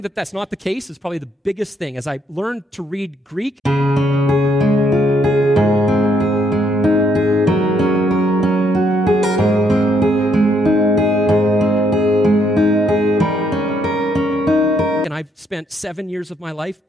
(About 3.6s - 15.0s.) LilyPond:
\new Staff \with { instrumentName = "Steel-string acoustic guitar" } { \time 6/8 \key aes \mixolydian \tempo 4. = 63 <des aes'>8 des'8 aes'8 aes8 f'8 aes'8 | <aes, aes'>8 c'8 aes'8 aes8 ees'8 aes'8 | <ges bes'>8 des'8 bes'8 des'8 ges'8 aes'16 bes'16 | <aes, aes'>8 c'8 aes'8 aes8 ees'8 aes'8 |
<aes, aes'>8 c'8 aes'8 aes8 ees'8 aes'8 | <g bes'>8 des'8 bes'8 des'8 ees'8 bes'8 | }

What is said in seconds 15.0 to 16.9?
and I've spent seven years of my life